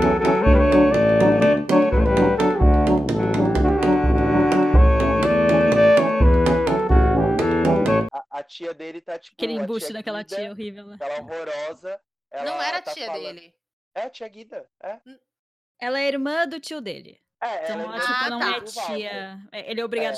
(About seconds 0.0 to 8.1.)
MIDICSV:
0, 0, Header, 1, 7, 480
1, 0, Start_track
1, 0, Key_signature, 2, "major"
1, 0, Tempo, 475813
1, 471, Time_signature, 9, 3, 24, 8
1, 8157, End_track
2, 0, Start_track
2, 0, Title_t, "Flugelhorn"
2, 0, Program_c, 0, 56
2, 0, Note_on_c, 0, 69, 102
2, 199, Note_off_c, 0, 69, 0
2, 205, Note_on_c, 0, 69, 93
2, 430, Note_on_c, 0, 73, 92
2, 445, Note_off_c, 0, 69, 0
2, 545, Note_on_c, 0, 71, 88
2, 560, Note_off_c, 0, 73, 0
2, 574, Note_on_c, 0, 73, 93
2, 589, Note_off_c, 0, 71, 0
2, 924, Note_on_c, 0, 74, 109
2, 939, Note_off_c, 0, 73, 0
2, 1408, Note_off_c, 0, 74, 0
2, 1414, Note_on_c, 0, 74, 102
2, 1543, Note_off_c, 0, 74, 0
2, 1724, Note_on_c, 0, 73, 100
2, 1927, Note_off_c, 0, 73, 0
2, 1933, Note_on_c, 0, 71, 85
2, 2019, Note_on_c, 0, 73, 75
2, 2034, Note_off_c, 0, 71, 0
2, 2067, Note_on_c, 0, 71, 107
2, 2082, Note_off_c, 0, 73, 0
2, 2389, Note_off_c, 0, 71, 0
2, 2395, Note_on_c, 0, 69, 95
2, 2580, Note_on_c, 0, 67, 65
2, 2595, Note_off_c, 0, 69, 0
2, 2613, Note_on_c, 0, 66, 85
2, 2628, Note_off_c, 0, 67, 0
2, 2889, Note_off_c, 0, 66, 0
2, 3166, Note_on_c, 0, 69, 76
2, 3431, Note_on_c, 0, 67, 66
2, 3447, Note_off_c, 0, 69, 0
2, 3636, Note_off_c, 0, 67, 0
2, 3666, Note_on_c, 0, 66, 97
2, 3700, Note_on_c, 0, 67, 78
2, 3715, Note_off_c, 0, 66, 0
2, 3797, Note_on_c, 0, 66, 82
2, 3812, Note_off_c, 0, 67, 0
2, 4110, Note_off_c, 0, 66, 0
2, 4116, Note_on_c, 0, 66, 86
2, 4809, Note_on_c, 0, 73, 98
2, 4824, Note_off_c, 0, 66, 0
2, 5298, Note_on_c, 0, 74, 97
2, 5313, Note_off_c, 0, 73, 0
2, 5783, Note_off_c, 0, 74, 0
2, 5803, Note_on_c, 0, 74, 115
2, 6042, Note_on_c, 0, 73, 90
2, 6057, Note_off_c, 0, 74, 0
2, 6274, Note_on_c, 0, 71, 89
2, 6289, Note_off_c, 0, 73, 0
2, 6732, Note_on_c, 0, 69, 84
2, 6747, Note_off_c, 0, 71, 0
2, 6948, Note_off_c, 0, 69, 0
2, 6954, Note_on_c, 0, 66, 98
2, 7243, Note_on_c, 0, 67, 84
2, 7259, Note_off_c, 0, 66, 0
2, 7458, Note_on_c, 0, 69, 86
2, 7473, Note_off_c, 0, 67, 0
2, 7715, Note_off_c, 0, 69, 0
2, 7721, Note_on_c, 0, 71, 67
2, 7925, Note_off_c, 0, 71, 0
2, 7946, Note_on_c, 0, 73, 96
2, 8063, Note_off_c, 0, 73, 0
2, 8157, End_track
3, 0, Start_track
3, 0, Title_t, "French horn"
3, 0, Program_c, 1, 60
3, 16, Note_on_c, 1, 61, 64
3, 107, Note_off_c, 1, 61, 0
3, 240, Note_on_c, 1, 61, 72
3, 330, Note_off_c, 1, 61, 0
3, 736, Note_on_c, 1, 62, 69
3, 826, Note_off_c, 1, 62, 0
3, 1229, Note_on_c, 1, 62, 62
3, 1319, Note_off_c, 1, 62, 0
3, 1720, Note_on_c, 1, 62, 81
3, 1810, Note_off_c, 1, 62, 0
3, 2183, Note_on_c, 1, 62, 58
3, 2273, Note_off_c, 1, 62, 0
3, 2411, Note_on_c, 1, 62, 54
3, 2499, Note_off_c, 1, 62, 0
3, 2886, Note_on_c, 1, 62, 67
3, 2978, Note_off_c, 1, 62, 0
3, 3379, Note_on_c, 1, 62, 53
3, 3471, Note_off_c, 1, 62, 0
3, 3879, Note_on_c, 1, 62, 60
3, 3970, Note_off_c, 1, 62, 0
3, 4365, Note_on_c, 1, 62, 51
3, 4451, Note_off_c, 1, 62, 0
3, 4566, Note_on_c, 1, 62, 48
3, 4655, Note_off_c, 1, 62, 0
3, 5062, Note_on_c, 1, 61, 54
3, 5152, Note_off_c, 1, 61, 0
3, 5541, Note_on_c, 1, 61, 55
3, 5633, Note_off_c, 1, 61, 0
3, 6034, Note_on_c, 1, 61, 62
3, 6126, Note_off_c, 1, 61, 0
3, 6510, Note_on_c, 1, 61, 59
3, 6599, Note_off_c, 1, 61, 0
3, 6731, Note_on_c, 1, 61, 55
3, 6820, Note_off_c, 1, 61, 0
3, 7214, Note_on_c, 1, 61, 64
3, 7305, Note_off_c, 1, 61, 0
3, 7698, Note_on_c, 1, 61, 62
3, 7790, Note_off_c, 1, 61, 0
3, 8157, End_track
4, 0, Start_track
4, 0, Title_t, "Alto saxophone"
4, 0, Program_c, 2, 65
4, 0, Note_on_c, 2, 54, 80
4, 189, Note_off_c, 2, 54, 0
4, 195, Note_on_c, 2, 54, 78
4, 421, Note_on_c, 2, 57, 99
4, 436, Note_off_c, 2, 54, 0
4, 541, Note_on_c, 2, 55, 77
4, 556, Note_off_c, 2, 57, 0
4, 596, Note_on_c, 2, 57, 86
4, 611, Note_off_c, 2, 55, 0
4, 915, Note_off_c, 2, 57, 0
4, 915, Note_on_c, 2, 57, 88
4, 1409, Note_off_c, 2, 57, 0
4, 1415, Note_on_c, 2, 57, 90
4, 1543, Note_off_c, 2, 57, 0
4, 1691, Note_on_c, 2, 57, 75
4, 1914, Note_off_c, 2, 57, 0
4, 1921, Note_on_c, 2, 54, 82
4, 1995, Note_on_c, 2, 57, 66
4, 2011, Note_off_c, 2, 54, 0
4, 2074, Note_on_c, 2, 55, 82
4, 2089, Note_off_c, 2, 57, 0
4, 2398, Note_off_c, 2, 55, 0
4, 2404, Note_on_c, 2, 54, 61
4, 2592, Note_on_c, 2, 52, 59
4, 2607, Note_off_c, 2, 54, 0
4, 2650, Note_on_c, 2, 50, 72
4, 2665, Note_off_c, 2, 52, 0
4, 2908, Note_off_c, 2, 50, 0
4, 3183, Note_on_c, 2, 54, 79
4, 3436, Note_on_c, 2, 52, 67
4, 3451, Note_off_c, 2, 54, 0
4, 3639, Note_off_c, 2, 52, 0
4, 3668, Note_on_c, 2, 50, 72
4, 3718, Note_on_c, 2, 52, 59
4, 3733, Note_off_c, 2, 50, 0
4, 3799, Note_on_c, 2, 50, 85
4, 3814, Note_off_c, 2, 52, 0
4, 4120, Note_off_c, 2, 50, 0
4, 4158, Note_on_c, 2, 50, 79
4, 4816, Note_on_c, 2, 57, 81
4, 4831, Note_off_c, 2, 50, 0
4, 5315, Note_off_c, 2, 57, 0
4, 5315, Note_on_c, 2, 57, 103
4, 5792, Note_off_c, 2, 57, 0
4, 5800, Note_on_c, 2, 57, 85
4, 6079, Note_off_c, 2, 57, 0
4, 6079, Note_on_c, 2, 57, 74
4, 6296, Note_on_c, 2, 52, 86
4, 6311, Note_off_c, 2, 57, 0
4, 6746, Note_on_c, 2, 54, 66
4, 6761, Note_off_c, 2, 52, 0
4, 6945, Note_off_c, 2, 54, 0
4, 6952, Note_on_c, 2, 49, 65
4, 7223, Note_on_c, 2, 52, 70
4, 7238, Note_off_c, 2, 49, 0
4, 7429, Note_off_c, 2, 52, 0
4, 7429, Note_on_c, 2, 52, 89
4, 7703, Note_off_c, 2, 52, 0
4, 7721, Note_on_c, 2, 55, 69
4, 7926, Note_off_c, 2, 55, 0
4, 7934, Note_on_c, 2, 57, 76
4, 8054, Note_off_c, 2, 57, 0
4, 8157, End_track
5, 0, Start_track
5, 0, Title_t, "Euphonium"
5, 0, Program_c, 3, 58
5, 27, Note_on_c, 3, 52, 64
5, 116, Note_off_c, 3, 52, 0
5, 245, Note_on_c, 3, 52, 66
5, 334, Note_off_c, 3, 52, 0
5, 737, Note_on_c, 3, 54, 66
5, 827, Note_off_c, 3, 54, 0
5, 1206, Note_on_c, 3, 54, 72
5, 1301, Note_off_c, 3, 54, 0
5, 1707, Note_on_c, 3, 54, 67
5, 1800, Note_off_c, 3, 54, 0
5, 2196, Note_on_c, 3, 54, 67
5, 2283, Note_off_c, 3, 54, 0
5, 2422, Note_on_c, 3, 54, 51
5, 2508, Note_off_c, 3, 54, 0
5, 2898, Note_on_c, 3, 54, 60
5, 2988, Note_off_c, 3, 54, 0
5, 3407, Note_on_c, 3, 54, 58
5, 3494, Note_off_c, 3, 54, 0
5, 3884, Note_on_c, 3, 54, 65
5, 3974, Note_off_c, 3, 54, 0
5, 4364, Note_on_c, 3, 54, 54
5, 4450, Note_off_c, 3, 54, 0
5, 4579, Note_on_c, 3, 54, 54
5, 4665, Note_off_c, 3, 54, 0
5, 5061, Note_on_c, 3, 52, 50
5, 5151, Note_off_c, 3, 52, 0
5, 5547, Note_on_c, 3, 52, 57
5, 5638, Note_off_c, 3, 52, 0
5, 6038, Note_on_c, 3, 52, 71
5, 6129, Note_off_c, 3, 52, 0
5, 6522, Note_on_c, 3, 52, 58
5, 6609, Note_off_c, 3, 52, 0
5, 6732, Note_on_c, 3, 52, 59
5, 6820, Note_off_c, 3, 52, 0
5, 7216, Note_on_c, 3, 52, 61
5, 7307, Note_off_c, 3, 52, 0
5, 7722, Note_on_c, 3, 52, 72
5, 7810, Note_off_c, 3, 52, 0
5, 8157, End_track
6, 0, Start_track
6, 0, Title_t, "Tuba"
6, 0, Program_c, 4, 58
6, 0, Note_on_c, 4, 40, 95
6, 164, Note_off_c, 4, 40, 0
6, 459, Note_on_c, 4, 38, 94
6, 963, Note_on_c, 4, 33, 111
6, 978, Note_off_c, 4, 38, 0
6, 1458, Note_on_c, 4, 38, 96
6, 1473, Note_off_c, 4, 33, 0
6, 1603, Note_off_c, 4, 38, 0
6, 1955, Note_on_c, 4, 33, 89
6, 2330, Note_off_c, 4, 33, 0
6, 2636, Note_on_c, 4, 38, 103
6, 3121, Note_on_c, 4, 33, 96
6, 3136, Note_off_c, 4, 38, 0
6, 3610, Note_on_c, 4, 38, 93
6, 3625, Note_off_c, 4, 33, 0
6, 3758, Note_off_c, 4, 38, 0
6, 4095, Note_on_c, 4, 33, 91
6, 4476, Note_off_c, 4, 33, 0
6, 4793, Note_on_c, 4, 33, 85
6, 5281, Note_on_c, 4, 40, 96
6, 5296, Note_off_c, 4, 33, 0
6, 5780, Note_on_c, 4, 33, 86
6, 5796, Note_off_c, 4, 40, 0
6, 5926, Note_off_c, 4, 33, 0
6, 6257, Note_on_c, 4, 40, 90
6, 6638, Note_off_c, 4, 40, 0
6, 6951, Note_on_c, 4, 33, 97
6, 7426, Note_on_c, 4, 40, 97
6, 7441, Note_off_c, 4, 33, 0
6, 7928, Note_on_c, 4, 33, 97
6, 7943, Note_off_c, 4, 40, 0
6, 8076, Note_off_c, 4, 33, 0
6, 8157, End_track
7, 0, Start_track
7, 0, Title_t, "Davul"
7, 21, Note_on_c, 9, 37, 60
7, 122, Note_off_c, 9, 37, 0
7, 251, Note_on_c, 9, 37, 69
7, 352, Note_off_c, 9, 37, 0
7, 354, Note_on_c, 9, 37, 23
7, 455, Note_off_c, 9, 37, 0
7, 466, Note_on_c, 9, 43, 78
7, 567, Note_off_c, 9, 43, 0
7, 730, Note_on_c, 9, 37, 61
7, 830, Note_off_c, 9, 37, 0
7, 952, Note_on_c, 9, 37, 59
7, 1053, Note_off_c, 9, 37, 0
7, 1102, Note_on_c, 9, 37, 24
7, 1202, Note_off_c, 9, 37, 0
7, 1216, Note_on_c, 9, 37, 59
7, 1316, Note_off_c, 9, 37, 0
7, 1331, Note_on_c, 9, 37, 21
7, 1431, Note_off_c, 9, 37, 0
7, 1435, Note_on_c, 9, 37, 58
7, 1536, Note_off_c, 9, 37, 0
7, 1587, Note_on_c, 9, 37, 21
7, 1688, Note_off_c, 9, 37, 0
7, 1708, Note_on_c, 9, 37, 69
7, 1809, Note_off_c, 9, 37, 0
7, 1839, Note_on_c, 9, 37, 27
7, 1940, Note_off_c, 9, 37, 0
7, 1940, Note_on_c, 9, 43, 65
7, 2041, Note_off_c, 9, 43, 0
7, 2076, Note_on_c, 9, 37, 25
7, 2177, Note_off_c, 9, 37, 0
7, 2188, Note_on_c, 9, 37, 63
7, 2289, Note_off_c, 9, 37, 0
7, 2421, Note_on_c, 9, 37, 68
7, 2521, Note_off_c, 9, 37, 0
7, 2527, Note_on_c, 9, 37, 26
7, 2628, Note_off_c, 9, 37, 0
7, 2633, Note_on_c, 9, 43, 83
7, 2734, Note_off_c, 9, 43, 0
7, 2765, Note_on_c, 9, 37, 25
7, 2865, Note_off_c, 9, 37, 0
7, 2894, Note_on_c, 9, 37, 57
7, 2995, Note_off_c, 9, 37, 0
7, 3002, Note_on_c, 9, 37, 27
7, 3103, Note_off_c, 9, 37, 0
7, 3115, Note_on_c, 9, 37, 62
7, 3216, Note_off_c, 9, 37, 0
7, 3259, Note_on_c, 9, 37, 22
7, 3360, Note_off_c, 9, 37, 0
7, 3371, Note_on_c, 9, 37, 60
7, 3472, Note_off_c, 9, 37, 0
7, 3484, Note_on_c, 9, 37, 22
7, 3584, Note_off_c, 9, 37, 0
7, 3585, Note_on_c, 9, 37, 60
7, 3585, Note_on_c, 9, 43, 56
7, 3686, Note_off_c, 9, 37, 0
7, 3686, Note_off_c, 9, 43, 0
7, 3717, Note_on_c, 9, 37, 22
7, 3818, Note_off_c, 9, 37, 0
7, 3861, Note_on_c, 9, 37, 66
7, 3962, Note_off_c, 9, 37, 0
7, 3962, Note_on_c, 9, 37, 27
7, 4063, Note_off_c, 9, 37, 0
7, 4071, Note_on_c, 9, 43, 61
7, 4172, Note_off_c, 9, 43, 0
7, 4219, Note_on_c, 9, 37, 27
7, 4320, Note_off_c, 9, 37, 0
7, 4443, Note_on_c, 9, 37, 19
7, 4543, Note_off_c, 9, 37, 0
7, 4558, Note_on_c, 9, 37, 73
7, 4658, Note_off_c, 9, 37, 0
7, 4668, Note_on_c, 9, 37, 27
7, 4769, Note_off_c, 9, 37, 0
7, 4777, Note_on_c, 9, 43, 97
7, 4878, Note_off_c, 9, 43, 0
7, 5045, Note_on_c, 9, 37, 58
7, 5146, Note_off_c, 9, 37, 0
7, 5273, Note_on_c, 9, 37, 71
7, 5374, Note_off_c, 9, 37, 0
7, 5541, Note_on_c, 9, 37, 62
7, 5642, Note_off_c, 9, 37, 0
7, 5659, Note_on_c, 9, 37, 24
7, 5760, Note_off_c, 9, 37, 0
7, 5769, Note_on_c, 9, 37, 64
7, 5870, Note_off_c, 9, 37, 0
7, 5890, Note_on_c, 9, 37, 22
7, 5991, Note_off_c, 9, 37, 0
7, 6025, Note_on_c, 9, 37, 74
7, 6126, Note_off_c, 9, 37, 0
7, 6146, Note_on_c, 9, 37, 22
7, 6247, Note_off_c, 9, 37, 0
7, 6257, Note_on_c, 9, 43, 88
7, 6358, Note_off_c, 9, 43, 0
7, 6396, Note_on_c, 9, 37, 26
7, 6497, Note_off_c, 9, 37, 0
7, 6521, Note_on_c, 9, 37, 80
7, 6622, Note_off_c, 9, 37, 0
7, 6731, Note_on_c, 9, 37, 70
7, 6832, Note_off_c, 9, 37, 0
7, 6854, Note_on_c, 9, 37, 29
7, 6955, Note_off_c, 9, 37, 0
7, 6963, Note_on_c, 9, 43, 85
7, 7064, Note_off_c, 9, 43, 0
7, 7454, Note_on_c, 9, 37, 70
7, 7555, Note_off_c, 9, 37, 0
7, 7580, Note_on_c, 9, 37, 26
7, 7681, Note_off_c, 9, 37, 0
7, 7717, Note_on_c, 9, 37, 62
7, 7818, Note_off_c, 9, 37, 0
7, 7830, Note_on_c, 9, 37, 22
7, 7928, Note_off_c, 9, 37, 0
7, 7928, Note_on_c, 9, 37, 66
7, 8029, Note_off_c, 9, 37, 0
7, 8080, Note_on_c, 9, 37, 19
7, 8157, Note_off_c, 9, 37, 0
7, 8157, End_track
0, 0, End_of_file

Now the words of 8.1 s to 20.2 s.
A, a, tia dele tá tipo. Aquele embuste daquela Guida, tia horrível. Aquela horrorosa. não era tá a tia falando... dele. É, a tia Guida. É. Ela é irmã do tio dele. É, então, ela é tipo, ah, não tá. é tia. É, ele é obrigado é.